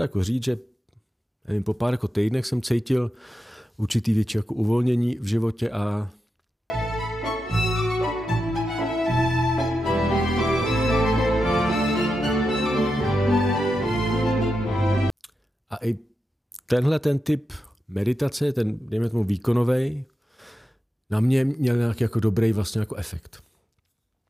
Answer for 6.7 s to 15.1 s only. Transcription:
6.71 7.35 A1 medium
6.71 7.49 A4 medium
6.71 6.98 A5 medium
6.98 7.06 B5 medium
7.24 7.44 C#4 medium
7.24 7.44 E4 soft
7.24 7.44 A4 medium
7.24 7.44 E5 soft
7.24 7.33 C#6 medium
7.50 8.13 A1 medium
7.50 8.27 F#4 medium
7.50 7.76 E6 medium
7.77 7.90 D6 medium
7.90 7.95 C#6 medium
8.03 8.23 D4 medium
8.03 8.23 F#4 medium
8.03 8.22 A4 medium
8.03 8.22 D5 medium
8.03 8.11 B5 medium
8.29 8.91 A1 medium
8.29 9.82 E4 medium
8.29 8.37 A5 medium
8.55 8.60 G#5 medium
8.68 8.81 F#5 medium
8.80 9.00 C#4 medium
8.80 9.00 E4 medium
8.80 9.00 A4 medium
8.80 9.00 E5 medium
8.80 9.07 E5 medium
9.07 9.69 E1 medium
9.07 9.59 A5 medium
9.58 9.78 C#4 medium
9.58 9.78 E4 medium
9.58 9.78 A4 medium
9.58 9.78 E5 medium
9.58 9.67 G#5 medium
9.85 10.55 E1 medium
9.85 10.09 G3 medium
9.85 10.09 E4 medium
9.85 10.62 G4 medium
9.85 10.09 B4 soft
9.85 10.10 E5 medium
9.85 9.93 B5 medium
10.11 10.38 B3 soft
10.11 10.37 G4 medium
10.11 10.37 G4 soft
10.11 10.37 G5 soft
10.11 10.38 C6 medium
10.37 10.64 G3 soft
10.37 10.63 E4 soft
10.37 10.64 B4 soft
10.37 10.64 E5 soft
10.37 10.65 D6 medium
10.64 11.34 A1 medium
10.64 10.88 C4 soft
10.64 10.88 E4 soft
10.64 12.21 A4 medium
10.64 10.88 C5 soft
10.64 10.91 E6 medium
10.90 11.16 A3 soft
10.90 11.16 C4 soft
10.90 11.16 A4 soft
10.90 11.16 E5 soft
10.90 11.04 D6 medium
11.05 11.16 C6 medium
11.16 11.43 C4 soft
11.16 11.43 E4 soft
11.16 11.43 C5 soft
11.16 11.25 C6 medium
11.42 12.13 D2 medium
11.42 11.67 F3 medium
11.42 11.67 F4 medium
11.42 11.67 D5 medium
11.42 11.68 D6 medium
11.69 11.95 A3 soft
11.69 11.95 D4 soft
11.69 11.95 A4 soft
11.69 11.95 F5 soft
11.69 11.95 E6 medium
11.95 12.22 F3 soft
11.95 12.22 F4 soft
11.95 12.21 D5 soft
11.95 12.04 F6 medium
12.22 12.93 D2 medium
12.22 12.47 A3 soft
12.22 12.47 D4 soft
12.22 12.47 F#4 soft
12.22 13.00 A4 medium
12.22 12.47 D5 soft
12.22 12.31 F#6 medium
12.48 12.75 C4 soft
12.48 12.75 F#4 soft
12.48 12.75 A4 soft
12.48 12.75 C5 soft
12.48 12.62 E6 medium
12.64 12.76 D6 medium
12.74 13.02 A3 soft
12.74 13.00 D4 soft
12.74 13.01 F#4 soft
12.74 13.00 D5 soft
12.74 13.02 C6 medium
13.01 13.73 G1 medium
13.01 13.26 G3 soft
13.01 13.26 D4 soft
13.01 13.83 G4 medium
13.01 13.26 B4 soft
13.01 13.26 D5 soft
13.01 13.11 G5 medium
13.28 13.55 B3 soft
13.28 13.55 G4 soft
13.28 13.53 B4 soft
13.28 13.54 A5 medium
13.54 13.83 G3 soft
13.54 13.83 D4 soft
13.54 13.82 B4 soft
13.54 13.82 D5 soft
13.54 13.83 B5 medium
13.81 14.56 A1 medium
13.81 14.08 A3 soft
13.81 14.08 F4 soft
13.81 14.66 F4 soft
13.81 14.08 A4 soft
13.81 14.24 C6 medium
14.10 14.38 C4 soft
14.10 14.38 F4 soft
14.10 14.38 A4 soft
14.10 14.38 C5 soft
14.26 14.31 A5 soft
14.38 14.66 A3 soft
14.38 14.66 F4 soft
14.38 14.66 A4 soft
14.38 14.48 F5 soft
14.65 15.10 G1 soft
14.65 14.92 G3 soft
14.65 14.92 E4 soft
14.65 15.10 E4 soft
14.65 14.92 C5 soft
14.65 15.10 G5 medium
14.94 15.10 C4 soft
14.94 15.10 G4 soft
14.94 15.10 E5 soft

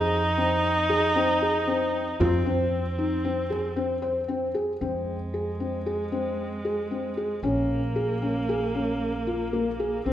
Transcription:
0.00 2.17 F2 medium
0.00 2.22 D#4 loud
0.00 0.20 G#4 medium
0.38 0.72 C4 medium
0.65 frame drum soft
0.89 1.07 G#4 medium
0.89 frame drum soft
1.16 1.33 C4 medium
1.16 frame drum soft
1.42 1.59 G#4 medium
1.67 2.02 C4 medium
2.20 4.78 F2 medium
2.20 4.56 C4 medium
2.20 2.37 F4 medium
2.20 frame drum medium
2.46 2.80 C4 medium
2.46 frame drum soft
2.98 3.16 D#4 medium
3.25 3.42 C4 medium
3.50 3.68 G#4 medium
3.50 frame drum soft
3.76 3.94 C4 medium
4.02 4.20 C5 medium
4.28 4.46 C4 medium
4.55 4.72 G#4 medium
4.55 frame drum soft
4.81 7.40 F2 medium
4.81 7.45 G#3 medium
4.81 5.16 C4 medium
5.34 5.51 G#4 medium
5.60 5.77 C4 medium
5.86 6.04 G#4 medium
6.12 6.46 C4 medium
6.65 6.82 G#4 medium
6.91 7.08 C4 medium
7.17 7.35 G#4 medium
7.43 10.01 A#1 medium
7.43 10.06 A#3 medium
7.43 7.78 C#4 medium
7.96 8.13 G#4 medium
8.22 8.39 C#4 medium
8.49 8.66 G#4 medium
8.74 9.09 C#4 medium
9.27 9.44 F4 medium
9.53 9.70 A#3 medium
9.80 9.97 G#4 medium
10.06 10.12 C2 medium
10.06 10.12 C4 medium
10.06 10.12 C4 loud

